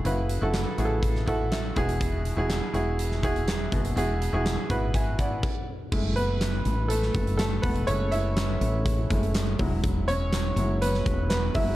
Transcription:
<<
  \new Staff \with { instrumentName = "Upright piano" } { \time 4/4 \key fis \minor \tempo 4 = 123 << { r2. e''4 | r1 | r2 <e'' gis''>8 <d'' fis''>4 r8 | r8 <b b'>4. <a a'>4 <a a'>8 <b b'>8 |
<cis' cis''>8 <e' e''>2. r8 | r8 <cis' cis''>4. <b b'>4 <b b'>8 e''8 | } \\ { <e' fis' b'>8 r16 <e' fis' a'>8 r16 <e' fis' gis' a'>8. r16 <e' fis' a'>4 <e' fis' gis'>8~ | <e' fis' gis'>8 r16 <e' fis' gis'>8 r16 <e' fis' gis'>8. r16 <e' fis' gis'>4 r8 | <e' fis' gis'>8 r16 <e' fis' gis'>8 r16 <e' fis' b'>8. r4. r16 | r1 |
r1 | r1 | } >> }
  \new Staff \with { instrumentName = "Upright piano" } { \clef bass \time 4/4 \key fis \minor cis4. r2 b,8~ | b,4 r2 r8 b,8~ | b,4 r2. | <gis a e'>8 r2. r8 |
<gis a e'>2~ <gis a e'>8 <gis a e'>8 r8 <fis gis e'>8~ | <fis gis e'>4 r8 <fis gis e'>8 r4. <fis gis e'>8 | }
  \new Staff \with { instrumentName = "Fretless electric bass" } { \clef bass \time 4/4 \key fis \minor fis,,8. fis,,8 r16 a,,2 e,,8~ | e,,8. e,,8 r16 e,,2 fis,,8 | e,,8. e,,8 r16 gis,,4. r4 | fis,,4. a,,4 fis,,4 e,,8 |
fis,,4. a,,4 fis,,4 e,,8~ | e,,4. fis,,4 e,,4 fis,,8 | }
  \new DrumStaff \with { instrumentName = "Drums" } \drummode { \time 4/4 hh8 hh8 <hc hh sn>8 hh8 <hh bd>16 sn16 <hh bd>8 <hc hh sn>8 <hh bd>16 hh16 | <hh bd>8 hh8 <hc hh sn>8 hh8 hh16 sn16 <hh bd>16 hh16 <hc hh sn>8 <hh bd>16 hh16 | hh8 hh8 <hc hh sn>8 <hh bd>8 <hh bd>8 <hh bd>8 <cymc bd>4 | <cymc bd>8 hh8 <hc hh sn>8 hh8 hh16 sn16 <hh bd>16 hh16 <hc hh sn>8 <hho bd>16 hh16 |
hh8 hh8 <hc hh sn>8 hh8 <hh bd>8 <hh bd>16 hh16 <hc hh sn>8 <hho bd>8 | <hh bd>8 hh8 <hc hh sn>8 hh8 hh16 sn16 <hh bd>8 <hc hh sn>8 <hho bd>8 | }
>>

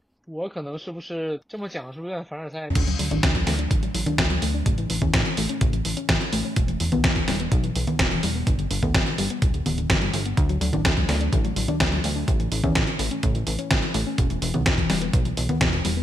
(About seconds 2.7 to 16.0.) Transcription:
<<
  \new Staff \with { instrumentName = "Synth arpeggio sound" } { \clef bass \time 4/4 \key d \major \tempo 4 = 126 d16 fis16 fis16 d'16 d16 fis16 a16 d'16 d16 fis16 fis16 d'16 d16 fis16 a16 d'16 | cis16 e16 e16 cis'16 cis16 e16 a16 cis'16 cis16 e16 e16 cis'16 cis16 e16 a16 cis'16 | b,16 e16 e16 b16 b,16 e16 g16 b16 b,16 e16 e16 b16 b,16 e16 g16 b16 | b,16 d16 d16 b16 b,16 d16 g16 b16 b,16 d16 b16 d16 d16 g16 g16 b16 |
d16 fis16 fis16 d'16 d16 fis16 a16 d'16 d16 fis16 fis16 d'16 d16 fis16 a16 d'16 | cis16 e16 e16 cis'16 cis16 e16 a16 cis'16 cis16 e16 e16 cis'16 cis16 e16 a16 cis'16 | b,16 e16 e16 b16 b,16 e16 g16 b16 b,16 e16 e16 b16 b,16 e16 g16 b16 | }
  \new Staff \with { instrumentName = "Analog synth bass" } { \clef bass \time 4/4 \key d \major d,8 d,16 a,,16 d,8 d,8 a,,8 a,,16 r16 d,8 d,8 | a,,8 a,,16 e,16 a,,16 r16 a,,16 r16 a,,8 a,,16 r16 a,,16 r16 a,,16 r16 | e,,8 e,,16 b,,16 e,,8 e,,8 b,,8 b,,16 r16 e,,8 e,,8 | g,,8 g,,16 d,16 g,,16 r16 g,,16 r16 d,,8 d,,8 g,,8 g,,8 |
d,8 d,16 a,,16 d,8 d,8 a,,8 a,,16 r16 d,8 d,8 | a,,8 a,,16 e,16 a,,16 r16 a,,16 r16 a,,8 a,,16 r16 a,,16 r16 a,,16 r16 | e,,8 e,,16 b,,16 e,,8 e,,8 b,,8 b,,16 r16 e,,8 e,,8 | }
  \new DrumStaff \with { instrumentName = "Drums" } \drummode { \time 4/4 <cymc hh bd>16 hh16 hho16 <cgho hh>16 <hh bd sn>16 <hh bd>16 <hho sn>16 hh16 <hh bd>16 hh16 hho16 <cgho hh>16 <hh bd sn>16 hh16 hho8 | <hh bd>16 hh16 hho16 <cgho hh bd>16 <hh bd sn>16 hh16 hho16 hh16 <hh bd>16 hh16 hho16 hh16 <hh bd sn>16 hh16 hho8 | <hh bd>16 hh16 hho16 <cgho hh>16 <hh bd sn>16 <hh bd>16 <hho sn>16 hh16 <hh bd>16 hh16 hho16 <cgho hh>16 <hh bd sn>16 hh16 hho8 | <hh bd>16 hh16 hho16 <cgho hh bd>16 <hh bd sn>16 hh16 hho16 hh16 <hh bd>16 hh16 <cgho hho>16 hh16 <hh bd sn>16 hh16 hho16 hh16 |
<hh bd>16 hh16 hho16 <cgho hh>16 <hh bd sn>16 <hh bd>16 <hho sn>16 hh16 <hh bd>16 hh16 hho16 <cgho hh>16 <hh bd sn>16 hh16 hho8 | <hh bd>16 hh16 hho16 <cgho hh bd>16 <hh bd sn>16 hh16 hho16 hh16 <hh bd>16 hh16 hho16 hh16 <hh bd sn>16 hh16 hho8 | <hh bd>16 hh16 hho16 <cgho hh>16 <hh bd sn>16 <hh bd>16 <hho sn>16 hh16 <hh bd>16 hh16 hho16 <cgho hh>16 <hh bd sn>16 hh16 hho8 | }
>>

